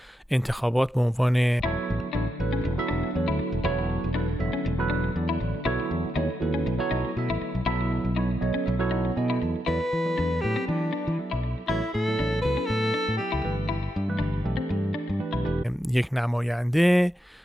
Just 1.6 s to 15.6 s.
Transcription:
1.63 fretless electric bass E1, ambient pad D3 F#3 A3 D4, tine electric piano F#3 B3 E4 A4 C#5, clean electric guitar E4
1.90 fretless electric bass A1
2.03 muted fretless electric bass stroke
2.13 fretless electric bass A1, tine electric piano F#3 B3 E4 A4 C#5, clean electric guitar D4
2.28 tine electric piano A4 D5
2.39 fretless electric bass A1, tine electric piano F#3 B3 E4 A4 B4
2.53 clean electric guitar C#4
2.65 fretless electric bass E1
2.78 tine electric piano F#3 B3 E4 A4 E5
2.88 fretless electric bass E1, clean electric guitar D4
3.15 fretless electric bass E2, tine electric piano F#3 B3 E4 A4 C#5
3.28 fretless electric bass D2, clean electric guitar E4
3.39 muted fretless electric bass stroke
3.52 fretless electric bass E1
3.64 fretless electric bass E1, tine electric piano F#3 B3 E4 A4 C#5, clean electric guitar E4
4.04 fretless electric bass E1
4.14 tine electric piano F#3 B3 E4 A4 B4, clean electric guitar D4
4.28 tine electric piano A4 E5
4.39 fretless electric bass E1, tine electric piano F#3 B3 E4 A4 E5
4.53 clean electric guitar C#4, muted fretless electric bass stroke
4.66 fretless electric bass E1
4.79 tine electric piano F#3 B3 E4 A4 B4
4.90 clean electric guitar D4
5.15 fretless electric bass E2, tine electric piano F#3 B3 E4 A4 D5
5.29 clean electric guitar E4
5.41 fretless electric bass A1
5.64 fretless electric bass B1, ambient pad F#3 E4, tine electric piano F#3 B3 E4 A4 C#5, clean electric guitar E4
5.91 fretless electric bass E2
6.04 muted fretless electric bass stroke
6.16 fretless electric bass D#2, tine electric piano F#3 B3 E4 A4 C#5, clean electric guitar D#4
6.29 tine electric piano A4 D#5
6.40 fretless electric bass D#2, tine electric piano F#3 B3 E4 A4 B4
6.54 clean electric guitar C#4
6.67 fretless electric bass B1
6.78 tine electric piano F#3 B3 E4 A4 C#5
6.91 fretless electric bass B1, clean electric guitar D#4
7.17 fretless electric bass B2, tine electric piano F#3 B3 E4 A4 E5
7.30 fretless electric bass A1, clean electric guitar E4
7.42 muted fretless electric bass stroke
7.55 fretless electric bass B1
7.65 fretless electric bass B1, tine electric piano F#3 B3 E4 A4 E5, ambient pad B3, clean electric guitar E4
8.05 fretless electric bass B1
8.16 tine electric piano F#3 B3 E4 A4 C#5, clean electric guitar D#4
8.31 tine electric piano A4 E5
8.40 fretless electric bass B1, tine electric piano F#3 B3 E4 A4 C#5 D#5
8.54 clean electric guitar C#4, muted fretless electric bass stroke
8.66 fretless electric bass B1, tine electric piano E5
8.79 tine electric piano F#3 B3 E4 A4 C#5
8.91 clean electric guitar D#4, tine electric piano F#5
9.16 fretless electric bass B2, tine electric piano F#3 B3 E4 A4 D#5 G#5
9.30 clean electric guitar E4
9.42 fretless electric bass E2, tine electric piano A5
9.66 fretless electric bass E2, tine electric piano F#3 B3 E4 A4 D5, clean electric guitar E4, alto saxophone B4
9.93 fretless electric bass E3
10.05 tine electric piano F#3 B3 E4 A4 D5
10.18 fretless electric bass E2, clean electric guitar D4
10.41 fretless electric bass A2, tine electric piano F#3 B3 E4 A4 B4, alto saxophone G4
10.56 clean electric guitar C4
10.67 fretless electric bass E3, alto saxophone D4
10.93 clean electric guitar D4
11.07 fretless electric bass E3
11.18 tine electric piano F#3 B3 E4 A4 E5
11.31 fretless electric bass B1, clean electric guitar E4
11.68 fretless electric bass A1, tine electric piano F#3 B3 E4 A4 C#5, alto saxophone E4, clean electric guitar E4
11.82 tine electric piano A4 B4
11.94 fretless electric bass A2, alto saxophone A4
12.07 tine electric piano F#3 B3 E4 A4 C#5
12.19 fretless electric bass A1, clean electric guitar D4
12.42 fretless electric bass C#2, tine electric piano F#3 B3 E4 A4 B4, alto saxophone B4
12.57 clean electric guitar C#4
12.66 fretless electric bass A2, alto saxophone A4
12.94 clean electric guitar D4
13.08 fretless electric bass A2
13.17 tine electric piano F#3 B3 E4 A4 E5, alto saxophone G4
13.32 fretless electric bass C#2, clean electric guitar E4
13.43 fretless electric bass G1, tine electric piano E3 A3 D4 G4 B4
13.69 clean electric guitar E4
13.96 fretless electric bass G2
14.08 tine electric piano E3 A3 D4 G4 B4
14.19 fretless electric bass G1, clean electric guitar D4
14.44 fretless electric bass B1, tine electric piano E3 A3 D4 G4 A4
14.57 clean electric guitar C4
14.70 fretless electric bass G2
14.94 clean electric guitar D4
15.09 fretless electric bass G2
15.19 tine electric piano E3 A3 D4 G4 B4
15.33 fretless electric bass B1, clean electric guitar E4
15.44 fretless electric bass E1, tine electric piano E3 A3 D4 G4 B4

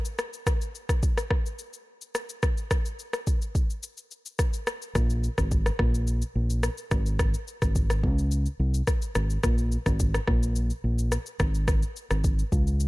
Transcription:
0.05 shaker
0.19 cross-stick, shaker
0.33 shaker
0.47 kick, cross-stick, shaker
0.61 shaker
0.75 shaker
0.89 kick, cross-stick, shaker
1.03 kick, shaker
1.18 cross-stick, shaker
1.30 kick, cross-stick
1.46 shaker
1.59 shaker
1.73 shaker
2.01 shaker
2.15 cross-stick, shaker
2.29 shaker
2.43 kick, cross-stick, shaker
2.58 shaker
2.71 kick, cross-stick, shaker
2.85 shaker
2.99 shaker
3.13 cross-stick, shaker
3.27 kick, shaker
3.42 shaker
3.55 kick, shaker
3.70 shaker
3.83 shaker
3.97 shaker
4.11 shaker
4.26 shaker
4.39 kick, cross-stick, shaker
4.53 shaker
4.67 cross-stick, shaker
4.82 shaker
4.95 fingered electric bass A#1, kick, cross-stick, shaker
5.10 shaker
5.24 shaker
5.38 fingered electric bass G#1, kick, cross-stick, shaker
5.51 kick, shaker
5.66 cross-stick, shaker
5.79 fingered electric bass A#1, kick, cross-stick
5.95 shaker
6.07 shaker
6.22 shaker
6.35 fingered electric bass A#1
6.50 shaker
6.63 cross-stick, shaker
6.78 shaker
6.91 fingered electric bass G#1, kick, cross-stick, shaker
7.06 shaker
7.19 kick, cross-stick, shaker
7.34 shaker
7.48 shaker
7.62 fingered electric bass G#1, kick, cross-stick, shaker
7.75 kick, shaker
7.90 cross-stick, shaker
8.03 fingered electric bass C#2, kick
8.19 shaker
8.31 shaker
8.46 shaker
8.59 fingered electric bass C2
8.74 shaker
8.87 kick, cross-stick, shaker
9.02 shaker
9.15 fingered electric bass G#1, cross-stick, shaker
9.30 shaker
9.43 fingered electric bass A#1, kick, cross-stick, shaker
9.58 shaker
9.72 shaker
9.86 fingered electric bass G#1, kick, cross-stick, shaker
10.00 kick, shaker
10.14 cross-stick, shaker
10.27 fingered electric bass A#1, kick, cross-stick
10.43 shaker
10.56 shaker
10.70 shaker
10.84 fingered electric bass A#1
10.99 shaker
11.12 cross-stick, shaker
11.26 shaker
11.40 fingered electric bass G#1, kick, cross-stick, shaker
11.55 shaker
11.68 kick, cross-stick, shaker
11.83 shaker
11.96 shaker
12.11 fingered electric bass G#1, cross-stick, shaker
12.24 kick, shaker
12.39 shaker
12.52 fingered electric bass C#2, kick, shaker
12.67 shaker
12.80 shaker

